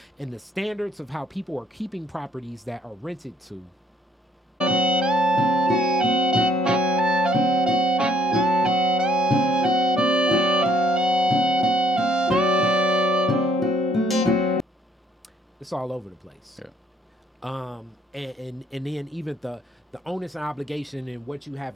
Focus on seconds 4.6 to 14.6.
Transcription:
Already playing: D2 F#3 C4 F#4
4.68 F#3 F#5
5.02 A5
5.37 D3 C4
5.68 F#4 G#5
6.02 C4 F#5
6.33 D2 F#3 C4 F#5
6.37 F#4
6.66 F#3 C#5 F5 G#5
7.00 A5
7.26 F5
7.33 D3 C4 F#5
7.67 F#4 F#5
7.99 C4 C#5 F5 G#5
8.33 D2 F#3 C4 F#4 A5
8.66 F#3 F#5
9.00 G#5
9.31 D3 C4
9.65 F#4 F#5
9.97 C4 D5
10.31 D2 F#3 C4 F#4
10.64 F#3 F5
10.98 F#5
11.31 D3 C4
11.63 F#4 F#5
11.98 C4 F5
12.30 D2 F#3 C4 F#4 D5
12.63 F#3
13.28 D3 C4
13.62 F#4
13.94 A3
14.10 C4
14.25 D2 F#3 C4 F#4

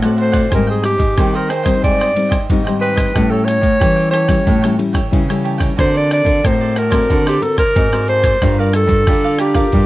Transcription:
Already playing: A2
0.02 A3 C4 F#4 C5 D5 F#5, cross-stick
0.16 D4 C5 D5 F#5, ride
0.21 C5
0.32 C5 D5 F#5, kick, cross-stick, ride
0.50 G#2 G3 C4 G#4 C5 D#5 G5, kick, cross-stick, ride
0.54 D#4 A#4
0.67 G#4 C5 D#5 G5
0.82 G4, muted cavaquinho stroke, cross-stick, ride
0.98 G#2, kick, ride
1.16 D#3 G3 C4 D#4 G#4 C5 D#5 G5, kick, cross-stick, ride
1.33 A#4 C5 D#5 G5
1.49 G#4 C5 D#5 G5, cross-stick, ride
1.63 G3 C4 D#4 C5 D#5 G5, kick, cross-stick, ride
1.82 G#2 G#4 C5 D5 D#5 G5, kick, ride
1.98 C5 D#5 G5, cross-stick
2.15 G3 C4 D#4, muted cavaquinho stroke, ride
2.29 C5 D#5 G5, kick, cross-stick, ride
2.50 G#2 D#3 G3 C4 D#4, kick, ride
2.64 G3 C4 C5 D#5 G5, cross-stick
2.68 D#4
2.79 G#4 B4 C5 D#5 G5, ride
2.96 C5 D#5 G5, kick, cross-stick, ride
3.14 A2 G3 C#4 E4 G4 A4 C#5 G5, kick, cross-stick, ride
3.30 A4 C#5 G5
3.45 C#5, muted cavaquinho stroke, cross-stick, ride
3.61 A2, kick, ride
3.79 E3 G3 C#4 E4 G4 A4 C#5 G5, kick, cross-stick, ride
3.96 A4 C#5 G5
4.11 G4 A4 C#5 G5, cross-stick, ride
4.28 G3 C#4 E4 A4 C#5 G5, kick, cross-stick, ride
4.46 A2 G4 A4 C#5 G5, kick, ride
4.61 G3 C#4 E4 A4 C#5 G5, cross-stick
4.78 G3 C#4 E4, muted cavaquinho stroke, ride
4.93 A4 C#5 G5, kick, cross-stick, ride
5.11 C#3 E3 G3 C#4 E4, kick, ride
5.29 G3 C#4 E4 A4 C#5 G5, cross-stick
5.43 G4 A4 C#5 G5, ride
5.58 A4 C#5 G5, kick, cross-stick, ride
5.76 D3 C4 F#4 A4 A#4 C5 D5, kick, cross-stick, ride
5.94 A4 C5 D5
6.10 D5, muted cavaquinho stroke, cross-stick, ride
6.25 D3, kick, ride
6.43 A2 C4 F#4 A4 A#4 C5 D5, kick, cross-stick, ride
6.61 A4 C5 D5
6.75 F#4 A4 A#4 C5 D5, cross-stick, ride
6.90 C4 F#4 A4 A#4 C5 D5, kick, cross-stick, ride
7.09 D3 F#4 A4 C5 D5, kick, ride
7.26 G4 A4 C5 D5, cross-stick
7.41 C4 F#4 A4 A#4, muted cavaquinho stroke, ride
7.57 A#4 C5 D5, kick, cross-stick, ride
7.75 G#2 C4 F#4 A#4, kick, ride
7.92 C4 F#4 A4 A#4 C5 D5, cross-stick
8.08 F#4 A4 C5 D5, ride
8.23 A4 C5 D5, kick, cross-stick, ride
8.41 G2 G3 D4 F4 G4 A#4 D5 F5, kick, cross-stick, ride
8.59 A#4 D5 F5
8.73 A4, muted cavaquinho stroke, cross-stick, ride
8.87 G2, kick, ride
9.07 D3 D4 F4 G4 A#4 D5 F5, kick, cross-stick, ride
9.24 A#4 D5 F5
9.39 G4 A#4 D5 F5, cross-stick, ride
9.54 D4 F4 A#4 D5 F5, kick, cross-stick, ride
9.72 G2 G3 G4 A#4 D5 F5, kick, ride

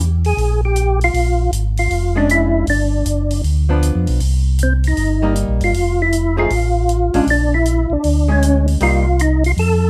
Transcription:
Already playing: E2
0.24 G#4, open hi-hat
0.37 A#1, open hi-hat
0.65 G4
0.76 closed hi-hat
1.01 F4, open hi-hat
1.14 A#1, open hi-hat
1.52 G#1, closed hi-hat
1.77 F4, open hi-hat
1.91 F1, open hi-hat
2.16 G#3 C#4 D4
2.29 E4, closed hi-hat
2.67 G1 D4, open hi-hat
3.06 F#1, closed hi-hat
3.30 open hi-hat
3.44 D2, open hi-hat
3.69 F3 B3 D4
3.83 closed hi-hat
3.95 F2
4.07 B1, open hi-hat
4.20 C2, open hi-hat
4.59 closed hi-hat
4.63 C4
4.84 D#4, open hi-hat
4.97 G1, open hi-hat
5.22 G3 A#3 D#4
5.35 closed hi-hat
5.48 A#1
5.60 G1 F4, open hi-hat
5.73 F1, open hi-hat
6.02 E4
6.12 closed hi-hat
6.37 F3 A3 D#4 F4 G#4
6.50 A1, open hi-hat
6.89 closed hi-hat
7.14 A1 G#3 C#4 D4, open hi-hat
7.27 A#1 D4, open hi-hat
7.54 E4
7.65 closed hi-hat
7.90 A#1 D4
8.04 D2, open hi-hat
8.28 G#3 C#4
8.42 closed hi-hat
8.68 open hi-hat
8.80 C2 G3 A#3 D#4 F4, open hi-hat
9.19 D#4, closed hi-hat
9.44 F4, open hi-hat
9.57 F2 A4, open hi-hat

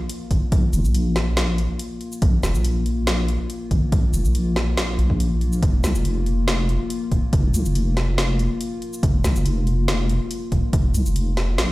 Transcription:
Already playing: A#3 F4
0.09 closed hi-hat
0.31 G#1, kick, closed hi-hat
0.52 A#1, kick, closed hi-hat
0.73 F1, closed hi-hat, shaker
0.84 A#1, shaker
0.95 closed hi-hat
1.16 snare, closed hi-hat
1.37 snare, closed hi-hat
1.58 closed hi-hat
1.79 closed hi-hat
2.01 closed hi-hat
2.12 shaker
2.22 A#1, kick, closed hi-hat
2.43 F1, snare, closed hi-hat, shaker
2.55 A#1, shaker
2.65 closed hi-hat
2.86 closed hi-hat
3.07 snare, closed hi-hat
3.28 closed hi-hat
3.50 closed hi-hat
3.71 G#1, kick, closed hi-hat
3.92 A#1, kick, closed hi-hat
4.14 F1, closed hi-hat, shaker
4.25 A#1, shaker
4.35 closed hi-hat
4.56 snare, closed hi-hat
4.77 snare, closed hi-hat
4.99 A#1, closed hi-hat
5.10 kick
5.20 closed hi-hat
5.41 closed hi-hat
5.53 shaker
5.63 F1, kick, closed hi-hat
5.84 C2, snare, closed hi-hat, shaker
5.95 F1, shaker
6.05 closed hi-hat
6.26 closed hi-hat
6.48 snare, closed hi-hat
6.69 closed hi-hat
6.90 closed hi-hat
7.12 D#1, kick, closed hi-hat
7.33 F1, kick, closed hi-hat
7.54 C2, closed hi-hat, shaker
7.65 F1, shaker
7.75 closed hi-hat
7.97 snare, closed hi-hat
8.18 snare, closed hi-hat
8.39 closed hi-hat
8.61 closed hi-hat
8.82 closed hi-hat
8.93 shaker
9.03 F1, kick, closed hi-hat
9.24 C2, snare, closed hi-hat, shaker
9.36 F1, shaker
9.46 closed hi-hat
9.67 closed hi-hat
9.88 snare, closed hi-hat
10.09 closed hi-hat
10.31 closed hi-hat
10.52 D#1, kick, closed hi-hat
10.73 F1, kick, closed hi-hat
10.94 C2, closed hi-hat, shaker
11.06 F1, shaker
11.16 closed hi-hat
11.37 snare, closed hi-hat
11.58 A#1, snare, closed hi-hat

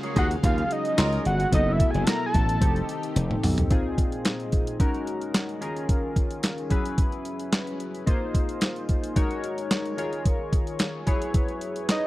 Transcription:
Already playing: C#3 F#3 G#3 C#4 F4 F#4 G#4 F5
0.03 A#3 G#4 C#5, closed hi-hat
0.16 D#2 A#3 G#4 D#5 F#5, kick, closed hi-hat
0.31 closed hi-hat
0.43 D#2 F5, kick, closed hi-hat
0.58 closed hi-hat
0.71 D#5, closed hi-hat
0.85 closed hi-hat
0.98 C#2 F#3 F4 A#4, snare, clap, closed hi-hat
1.13 closed hi-hat
1.25 G1 F#5, closed hi-hat
1.40 closed hi-hat
1.52 F#1 B2 F#3 A3 B3 E4 F#4 A4 D#5, kick, closed hi-hat
1.72 E5
1.80 kick, closed hi-hat
1.90 F#1 G#5, closed hi-hat
2.04 A5, snare, clap, closed hi-hat
2.09 A#5
2.26 A5
2.34 A1, kick, closed hi-hat
2.49 closed hi-hat
2.61 F1 D#3 C4 D#4 G4 A4, kick, closed hi-hat
2.76 closed hi-hat
2.89 closed hi-hat
3.03 closed hi-hat
3.16 F1, closed hi-hat, high tom
3.31 mid tom
3.43 B1, mid tom, open hi-hat
3.58 closed hi-hat, floor tom
3.70 A#2 C4 D#4 F4 G#4, kick, closed hi-hat
3.98 kick, closed hi-hat
4.12 closed hi-hat
4.25 snare, clap, closed hi-hat
4.40 closed hi-hat
4.52 kick, closed hi-hat
4.67 closed hi-hat
4.80 G#3 C#4 D#4 F#4 A#4, kick, closed hi-hat
4.94 closed hi-hat
5.07 closed hi-hat
5.22 closed hi-hat
5.34 snare, clap, closed hi-hat
5.49 closed hi-hat
5.61 D#3 C#4 F4 G#4 A#4, closed hi-hat
5.76 closed hi-hat
5.89 kick, closed hi-hat
6.16 kick, closed hi-hat
6.31 closed hi-hat
6.43 snare, clap, closed hi-hat
6.58 closed hi-hat
6.70 F#3 C#4 E4 G#4 B4, kick, closed hi-hat
6.86 closed hi-hat
6.98 kick, closed hi-hat
7.12 closed hi-hat
7.25 closed hi-hat
7.39 closed hi-hat
7.52 snare, clap, closed hi-hat
7.67 closed hi-hat
7.80 closed hi-hat
7.95 closed hi-hat
8.06 A#3 D#4 F4 G#4 C5, kick, closed hi-hat
8.34 kick, closed hi-hat
8.49 closed hi-hat
8.61 snare, clap, closed hi-hat
8.76 closed hi-hat
8.89 kick, closed hi-hat
9.04 closed hi-hat
9.16 G#3 D#4 F#4 A#4 C#5, kick, closed hi-hat
9.31 closed hi-hat
9.44 closed hi-hat
9.58 closed hi-hat
9.71 snare, clap, closed hi-hat
9.85 closed hi-hat
9.97 D#3 F4 G#4 A#4 C#5, closed hi-hat
10.13 closed hi-hat
10.25 kick, closed hi-hat
10.53 kick, closed hi-hat
10.67 closed hi-hat
10.79 snare, clap, closed hi-hat
11.06 F#3 E4 G#4 B4 C#5, kick, closed hi-hat
11.22 closed hi-hat
11.34 kick, closed hi-hat
11.48 closed hi-hat
11.61 closed hi-hat
11.76 closed hi-hat
11.89 D#5, snare, clap, closed hi-hat

